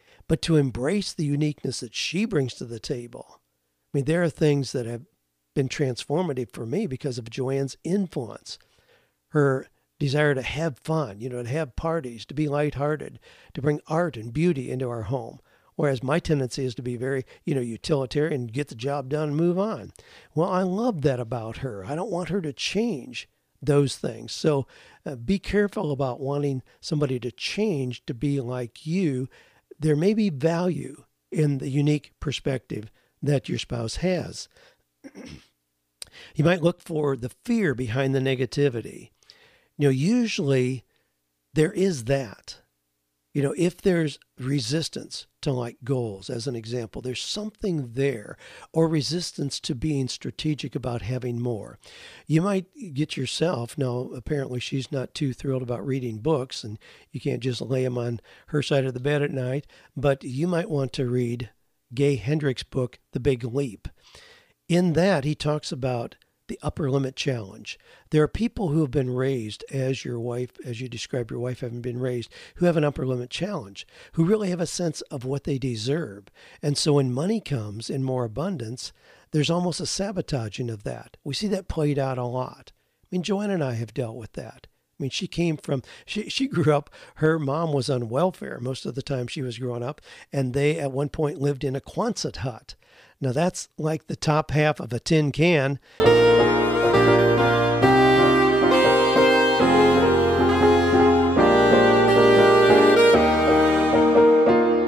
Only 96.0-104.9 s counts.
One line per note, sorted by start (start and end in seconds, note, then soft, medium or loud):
96.04 96.90 A#1 medium
96.04 96.90 A#2 medium
96.04 96.32 D#4 medium
96.04 96.90 D#4 medium
96.04 96.33 F4 medium
96.04 96.90 F4 medium
96.04 96.33 A#4 medium
96.04 96.47 A#4 loud
96.38 96.74 D#4 medium
96.38 96.74 F4 medium
96.38 96.75 G#4 medium
96.75 96.93 A#4 medium
96.83 96.93 D#4 medium
96.83 96.94 F4 medium
96.83 96.94 A#4 medium
96.93 97.79 A#1 medium
96.93 97.79 A#2 medium
96.93 97.37 A#3 medium
96.93 97.37 D4 medium
96.93 97.18 G4 loud
97.06 97.31 D4 medium
97.06 97.31 F4 medium
97.06 97.32 A#4 medium
97.19 97.37 G4 medium
97.37 97.80 A#3 medium
97.37 97.44 C4 medium
97.37 97.80 D4 medium
97.37 97.73 F4 medium
97.37 97.73 A#4 medium
97.43 97.75 D4 medium
97.82 99.56 C2 medium
97.82 99.56 C3 medium
97.82 98.10 C4 medium
97.82 98.68 C4 medium
97.82 98.10 D#4 medium
97.82 98.68 D#4 medium
97.82 98.49 G4 loud
97.82 98.11 G4 medium
98.17 98.52 C4 medium
98.17 98.23 D4 medium
98.17 98.53 F4 medium
98.23 98.55 D#4 medium
98.52 98.70 G4 loud
98.61 98.77 C4 medium
98.61 98.78 D#4 medium
98.61 98.78 F4 medium
98.72 99.15 D#4 loud
98.72 99.15 G4 medium
98.72 99.15 C5 loud
98.84 99.08 C4 medium
98.84 99.09 D#4 medium
98.84 99.09 A#4 medium
99.16 99.50 C4 medium
99.16 99.51 D#4 medium
99.16 99.58 D#4 medium
99.16 99.57 G4 medium
99.16 99.51 A#4 loud
99.16 99.58 C5 loud
99.60 101.34 F1 medium
99.60 101.34 F2 medium
99.60 99.87 C4 medium
99.60 100.04 C4 medium
99.60 99.88 F4 medium
99.60 100.45 F4 medium
99.60 100.05 G#4 loud
99.60 99.89 G#4 medium
99.94 100.29 C4 medium
99.94 100.30 F4 medium
99.94 100.01 A4 medium
100.02 100.48 C4 medium
100.02 100.49 G4 loud
100.02 100.33 A#4 medium
100.38 100.55 C4 medium
100.38 100.55 F4 medium
100.38 100.56 G#4 medium
100.49 101.34 C4 medium
100.49 101.34 F4 medium
100.49 101.19 G#4 loud
100.61 100.85 C4 medium
100.61 100.86 F4 medium
100.61 100.86 G#4 medium
100.93 101.27 C4 medium
100.93 101.28 F4 medium
100.93 101.00 G4 medium
101.00 101.31 G#4 medium
101.36 103.10 A#1 medium
101.36 103.10 A#2 medium
101.36 101.64 G#3 medium
101.36 101.64 A#3 medium
101.36 101.65 D4 medium
101.36 102.06 D4 medium
101.36 101.65 F4 medium
101.36 102.03 G4 loud
101.36 101.65 A#4 medium
101.70 102.06 G#3 medium
101.70 102.06 A#3 medium
101.70 102.06 D4 medium
101.70 102.07 F4 medium
101.70 102.07 C5 medium
102.07 102.92 D4 medium
102.07 102.93 G4 loud
102.15 102.32 G#3 medium
102.15 102.32 A#3 medium
102.15 102.32 D4 medium
102.15 102.32 F4 medium
102.15 102.32 A#4 medium
102.37 102.62 G#3 medium
102.37 102.62 A#3 medium
102.37 102.62 D4 medium
102.37 102.63 F4 medium
102.37 102.63 A#4 medium
102.69 103.04 G#3 medium
102.69 103.04 A#3 medium
102.69 103.04 D4 medium
102.69 103.05 F4 medium
102.69 103.05 G#4 loud
102.97 103.15 A#4 loud
103.13 104.87 D#2 medium
103.13 104.87 D#3 medium
103.13 104.43 G3 medium
103.13 103.41 A#3 medium
103.13 104.43 A#3 medium
103.13 103.42 D#4 medium
103.13 104.48 D#4 loud
103.13 103.42 G4 medium
103.48 103.83 A#3 medium
103.48 103.83 D#4 medium
103.48 103.84 G4 medium
103.93 104.09 A#3 medium
103.93 104.09 D#4 medium
103.93 104.10 A#4 medium
104.15 104.39 A#3 medium
104.15 104.40 D#4 medium
104.15 104.41 A#4 loud
104.46 104.81 A#3 loud
104.46 104.82 D#4 medium
104.46 104.82 F4 loud